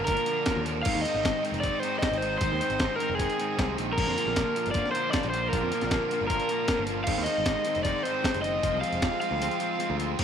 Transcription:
Already playing: F3 A#3 D4 A#4 D5 F5 D6
0.00 G1
0.05 A#2 A#4, kick, closed hi-hat
0.11 A#2 D3 F3 A#3 D4
0.17 closed hi-hat
0.26 A#2, closed hi-hat
0.31 A#2 D3 F3 A#3 D4
0.46 kick, snare, closed hi-hat
0.50 A#2 D3 F3 A#3 D4
0.56 D#2
0.66 A#2 D3 F3 A#3 D4, closed hi-hat
0.83 G#1 G#2 D#3 C5 F5 G#5, kick, crash
0.87 G#3 C4 D#4 D#5 D#6
0.95 D#2
1.01 G#2 D#5, closed hi-hat
1.06 D#3 G#3 C4 D#4
1.14 G#1, snare
1.24 G#2 D#3 G#3 C4 D#4, kick, snare, closed hi-hat
1.45 G#2 D#3 G#3 C4 D#4, closed hi-hat
1.52 F1, closed hi-hat
1.60 D#3 D5, kick, closed hi-hat
1.64 G#2 G#3 C4 D#4
1.80 G#2 C5, closed hi-hat
1.84 D#3 G#3 C4 D#4
1.99 D#5, kick, closed hi-hat
2.03 G#2 D#3 G#3 C4 D#4, snare
2.11 G#1, closed hi-hat
2.18 C5
2.22 G#2 D#3 G#3 C4 D#4, closed hi-hat
2.38 G#1 C5, kick, closed hi-hat
2.42 G#2 D#3 G#3 C4 D#4
2.52 D#2
2.61 G#2 D#3 G#3 C4 D#4, closed hi-hat
2.70 G#1, closed hi-hat
2.78 G#2, kick, snare, closed hi-hat
2.82 G#2 D#3 G#3 C4 D#4
2.96 A#4
3.00 G#2 D#3 G#3 C4 D#4, closed hi-hat
3.09 F1
3.15 G#4
3.20 G#2 D#3 G#3 C4 D#4, kick, closed hi-hat
3.30 closed hi-hat
3.40 G#2 D#3 G#3 C4 D#4, closed hi-hat
3.58 C2 G#2 D#3 G#3 C4 D#4, kick, snare, closed hi-hat
3.78 A#1 G#2 D#3 G#3 C4 D#4, closed hi-hat
3.93 A#4 D5 F5
3.97 A#1 A#2 D3 F3 A#3 D4 F4 A#4 D6, kick, crash
4.07 F2
4.17 A#2 D3 F3 A#3 D4 F4, closed hi-hat
4.26 A#1, snare
4.36 A#2 D3 F3 A#3 D4 F4, kick, snare, closed hi-hat
4.56 A#2 D3 F3 A#3 D4 F4, closed hi-hat
4.66 G1, closed hi-hat
4.71 D5, kick, closed hi-hat
4.75 A#2 D3 F3 A#3 D4 F4
4.86 snare
4.91 A#2 C5, closed hi-hat
4.95 D3 F3 A#3 D4 F4
5.10 D5, snare, closed hi-hat
5.14 A#2 D3 F3 A#3 D4 F4, kick
5.23 A#1, closed hi-hat
5.30 C5, closed hi-hat
5.34 A#2 D3 F3 A#3 D4 F4
5.49 A#4
5.53 A#1 A#2 D3 F3 A#3 D4 F4, kick, closed hi-hat
5.62 F2
5.72 A#2 D3 F3 A#3 D4 F4, closed hi-hat
5.81 A#1, snare, closed hi-hat
5.91 A#2 D3 F3 A#3 D4 F4, kick, snare, closed hi-hat
6.11 A#2 D3 F3 A#3 D4 F4, closed hi-hat
6.21 G1
6.27 A#2 D3 F3 A#3 F4 A#4, kick, closed hi-hat
6.31 D4
6.40 closed hi-hat
6.49 A#2 D3 F3 A#3 D4 F4, closed hi-hat
6.68 A#2 D3 F3 A#3 D4 F4, kick, snare, closed hi-hat
6.79 G1
6.87 A#2 D3 F3 A#3 F4, closed hi-hat
6.91 D4
7.04 G#1 G#2 D#3 G#3 C4 G#4 C5 F5 C6, kick, crash
7.08 D#4 D#5
7.18 D#2
7.24 G#2 D#3 G#3 C4 D#4 D#5, closed hi-hat
7.38 G#1
7.45 G#2 D#3 G#3 C4 D#4, kick, snare, closed hi-hat
7.65 G#2 D#3 G#3 C4 D#4, closed hi-hat
7.75 F1, closed hi-hat
7.83 G#2 D#3 G#3 C4 D#4 D5, kick, closed hi-hat
8.03 G#2 D#3 G#3 C4 D#4 C5, closed hi-hat
8.23 G#2 D#3 G#3 C4 D#4, kick, snare, closed hi-hat
8.34 F#1, closed hi-hat
8.42 G#2 D#3 G#3 C4 D#4 D#5, closed hi-hat
8.62 F1 F3 G#3 C4 F4 G#4 C5 F5 C6, kick, closed hi-hat
8.74 C2
8.81 F3 G#3 C4 F4 F5, closed hi-hat
8.93 F1, closed hi-hat
9.02 F3 G#3 C4 F4, kick, snare, closed hi-hat
9.21 F3 G#3 C4 F4 F5, closed hi-hat
9.31 D2
9.41 F3 G#3 C4 F4, closed hi-hat
9.51 closed hi-hat
9.60 F3 G#3 C4 F4, closed hi-hat
9.79 F3 G#3 C4 F4, closed hi-hat
9.90 D2
9.99 F3 G#3 C4 F4, closed hi-hat
10.19 D#2 D#3 A#3, kick, crash

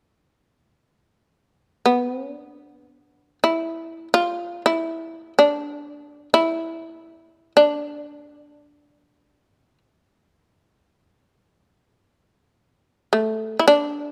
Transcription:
1.86 B3
2.11 C4
2.22 C#4
2.34 D4
3.44 E4
4.14 F4
4.66 E4
5.39 D4
6.34 E4
7.57 D4
13.13 A3
13.59 E4
13.68 D4

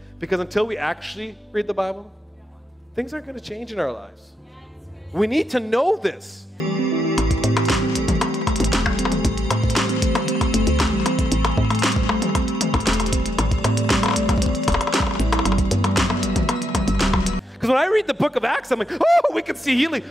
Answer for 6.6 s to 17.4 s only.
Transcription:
Already playing: E3 A3 G4 B4 D5
6.66 G3
6.79 C4
6.92 E4
7.05 E4
7.18 A1, closed hi-hat, percussion blips
7.31 kick, closed hi-hat
7.44 A2 C4, closed hi-hat
7.57 A3, closed hi-hat, percussion blips
7.65 closed hi-hat
7.69 G3, kick, snare, closed hi-hat
7.74 closed hi-hat
7.82 C4
7.95 A1 A3, closed hi-hat
8.08 G3, kick, closed hi-hat, high tom
8.21 C4, closed hi-hat, percussion blips
8.34 closed hi-hat
8.47 A3, kick, closed hi-hat, percussion blips
8.56 C5, closed hi-hat
8.60 A1, closed hi-hat, high tom
8.64 closed hi-hat
8.73 E1 A3, snare, closed hi-hat
8.86 G3, kick, percussion blips
8.99 C4, closed hi-hat
9.05 percussion blips
9.12 A3, closed hi-hat, high tom
9.25 A1, kick, closed hi-hat
9.38 closed hi-hat
9.51 A2 C4, closed hi-hat, percussion blips
9.64 A3, kick
9.70 closed hi-hat
9.76 G3, snare, closed hi-hat, percussion blips
9.89 C4, closed hi-hat
10.02 A1 A3, kick, closed hi-hat
10.15 G3, closed hi-hat, high tom, percussion blips
10.28 C4, closed hi-hat
10.41 kick, closed hi-hat, percussion blips
10.54 G1 A3, closed hi-hat
10.67 D2, closed hi-hat
10.80 A3, kick, snare, closed hi-hat, percussion blips
10.93 A1 G3
11.06 C4, closed hi-hat, percussion blips
11.19 A3, kick, closed hi-hat
11.32 A1, closed hi-hat
11.45 closed hi-hat, percussion blips
11.58 A2 C4, kick
11.70 A3, closed hi-hat, percussion blips
11.75 closed hi-hat
11.79 closed hi-hat
11.83 G3, snare, closed hi-hat
11.88 closed hi-hat
11.92 closed hi-hat
11.96 C4, kick
12.09 A1 A3, percussion blips
12.22 G3, closed hi-hat, high tom
12.35 C4, kick, closed hi-hat, percussion blips
12.48 closed hi-hat
12.61 A3, closed hi-hat, high tom
12.74 A1, kick, closed hi-hat, percussion blips
12.80 D5, closed hi-hat
12.87 E1 A3, snare, closed hi-hat
12.93 closed hi-hat
13.00 G3, closed hi-hat, percussion blips
13.06 closed hi-hat
13.13 C4, kick, closed hi-hat
13.26 A3, closed hi-hat
13.38 A1, closed hi-hat, high tom, percussion blips
13.51 kick, closed hi-hat
13.64 A2 C4, closed hi-hat, percussion blips
13.77 A3, closed hi-hat
13.90 G3, kick, snare, closed hi-hat
14.03 C4, closed hi-hat, percussion blips
14.06 percussion blips
14.08 percussion blips
14.11 percussion blips
14.14 A1 A3, closed hi-hat, percussion blips
14.29 G3, kick, closed hi-hat, high tom, percussion blips
14.38 kick
14.42 C4, closed hi-hat
14.46 kick
14.55 closed hi-hat
14.64 closed hi-hat
14.68 E1, kick, closed hi-hat, percussion blips
14.72 closed hi-hat, percussion blips
14.81 closed hi-hat, percussion blips
14.87 percussion blips
14.94 G3, snare, closed hi-hat, percussion blips
14.98 kick, percussion blips
15.02 percussion blips
15.07 C4, percussion blips
15.11 percussion blips
15.15 percussion blips
15.20 A1 E4, closed hi-hat
15.32 E4, closed hi-hat, percussion blips
15.39 percussion blips
15.45 G1 D3 G3 E5, closed hi-hat, percussion blips
15.52 percussion blips
15.58 kick, closed hi-hat
15.71 G2 B3, closed hi-hat
15.84 G3, closed hi-hat, percussion blips
15.97 F#3, kick, snare, closed hi-hat
16.10 B3, percussion blips
16.23 G1 G3, closed hi-hat
16.36 F#3, kick, closed hi-hat, high tom
16.45 B3 F#4 B4, closed hi-hat, percussion blips
16.62 closed hi-hat
16.75 G3, kick, closed hi-hat, high tom, percussion blips
16.88 G1, closed hi-hat
17.01 D1 G3, snare, closed hi-hat
17.14 F#3, kick, percussion blips
17.26 B3, closed hi-hat

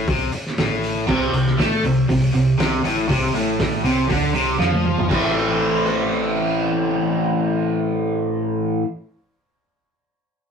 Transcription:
0.08 C2 C3, kick, open hi-hat
0.32 muted fingered electric bass stroke, muted overdriven electric guitar stroke, open hi-hat
0.47 snare
0.57 A1 A2, snare, open hi-hat
0.84 open hi-hat
1.07 C2 C3, kick, crash
1.32 C2 C3, open hi-hat
1.47 snare
1.59 A2 A3, kick, snare, open hi-hat
1.83 C2 C3, open hi-hat
2.08 C2 C3, kick, open hi-hat
2.33 C2 C3, open hi-hat
2.58 C2 C3, snare, open hi-hat
2.84 A1 A2, open hi-hat
3.09 C2 C3, kick, open hi-hat
3.34 A1 A2, open hi-hat
3.60 kick, snare, open hi-hat
3.83 C2 C3, open hi-hat
4.09 D2 D3, kick, open hi-hat
4.34 C2 C3, open hi-hat
4.59 F2 F3, snare
4.73 high tom
4.85 mid tom
4.98 floor tom
5.09 A1 A2 E3 A3 C4 E4, kick, crash
5.86 cross-stick

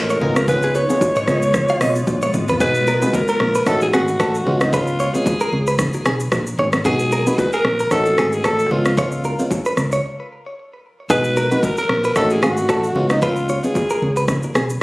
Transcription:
Already playing: A1 C#4 D#4 F#4 A4 A#4
0.10 C#5, shaker
0.21 C#2 C#3 G#3 B3 C#4 F4 G#4 A#4, mid tom, low conga
0.36 cross-stick, low bongo, shaker
0.47 B3 C#4 F4 G#4 B4, kick, low conga, shaker
0.62 G#4, shaker
0.75 B4 C#5, high bongo, shaker
0.89 B3 C#4 F4 G#4, low bongo, shaker
1.01 kick, high bongo, shaker
1.16 C#5, mid tom, shaker
1.27 C#2 B3 C#4 F4 G#4 D#5, cross-stick, low bongo, shaker
1.42 shaker
1.54 kick, cross-stick, low conga, shaker
1.68 F5, high bongo, shaker
1.81 B1 D#5, cross-stick, open hi-hat, low bongo, shaker
1.95 shaker
2.07 A#1, kick, high tom, high bongo, shaker
2.22 C#5, shaker
2.34 G#1, mid tom, low conga, shaker
2.48 B4, floor tom, low bongo, shaker
2.60 B1 B3 D#4 F#4 G#4 B4, kick, low conga, shaker
2.74 shaker
2.87 A#4, high bongo, shaker
3.01 B3 D#4 F#4 G#4 B4, low bongo, shaker
3.13 A#4, kick, high bongo, shaker
3.28 A#4, shaker
3.40 A#1, cross-stick, low bongo
3.55 B4, shaker
3.66 A1 A3 C#4 D#4 F#4 A4, kick, cross-stick, low conga, shaker
3.81 G#4, high bongo, shaker
3.93 G#1 F#4 G#4, cross-stick, low bongo, shaker
4.08 shaker
4.20 A1 A4, kick, cross-stick, high bongo, shaker
4.35 shaker
4.46 C#2 G#3 B3 C#4 F4, low conga
4.61 D#4, cross-stick, low bongo, shaker
4.72 G#3 B3 C#4 F4 B4, kick, low conga, shaker
4.87 shaker
4.99 C#5, high bongo, shaker
5.14 G#3 B3 C#4 F4 G#4, low bongo, shaker
5.26 kick, high bongo, shaker
5.40 A#4, shaker
5.53 C#2, low bongo
5.67 B4, shaker
5.79 kick, cross-stick, low conga, shaker
5.93 high bongo, shaker
6.05 B1 G#4, cross-stick, low bongo, shaker
6.20 shaker
6.32 A#1, kick, cross-stick, high bongo, shaker
6.47 shaker
6.59 G#1 C#5, low conga
6.73 cross-stick, low bongo, shaker
6.85 B1 G#3 B3 D#4 F#4 G#4, kick, low conga, shaker
6.99 shaker
7.12 A#4, high bongo, shaker
7.26 G#3 B3 D#4 F#4 B4, low bongo, shaker
7.38 B4, kick, high bongo, shaker
7.53 G#4 A#4, shaker
7.65 A#1, cross-stick, low bongo
7.79 A#4, shaker
7.91 A1 A3 C#4 D#4 F#4 A4, kick, cross-stick, low conga, shaker
8.06 high bongo, shaker
8.18 G#1 G#4, cross-stick, low bongo, shaker
8.33 G#4, shaker
8.44 A1 A4, kick, cross-stick, high bongo, shaker
8.59 shaker
8.71 C#2 G#3 B3 C#4 F4, low conga
8.85 cross-stick, low bongo, shaker
8.97 G#3 B3 C#4 F4 C#5, kick, low conga, shaker
9.12 shaker
9.24 A#4, high bongo, shaker
9.38 G#3 B3 C#4 F4, low bongo, shaker
9.51 kick, high bongo, shaker
9.65 B4, shaker
9.77 C#2, cross-stick, low bongo, shaker
9.92 C#5, shaker
11.10 B1 G#3 B3 D#4 F#4 G#4 B4, kick, low conga, shaker
11.24 shaker
11.37 A#4, high bongo, shaker
11.51 G#3 B3 D#4 F#4 B4, low bongo, shaker
11.63 A#4, kick, high bongo, shaker
11.77 A#4, shaker
11.89 A#1, cross-stick, low bongo
12.04 B4, shaker
12.16 A1 A3 C#4 D#4 F#4 A4, kick, cross-stick, low conga, shaker
12.30 G#4, high bongo, shaker
12.43 G#1 F#4 G#4, cross-stick, low bongo, shaker
12.57 shaker
12.69 A1 A4, kick, cross-stick, high bongo, shaker
12.84 shaker
12.95 C#2 G#3 B3 C#4 F4, low conga
13.10 D#4, cross-stick, low bongo, shaker
13.22 G#3 B3 C#4 F4 B4, kick, low conga, shaker
13.36 shaker
13.49 C#5, high bongo, shaker
13.63 G#3 B3 C#4 F4 G#4, low bongo, shaker
13.75 kick, high bongo, shaker
13.90 A#4, shaker
14.02 C#2, low bongo
14.16 B4, shaker
14.28 kick, cross-stick, low conga, shaker
14.43 high bongo, shaker
14.55 B1 G#4, cross-stick, low bongo, shaker
14.70 shaker

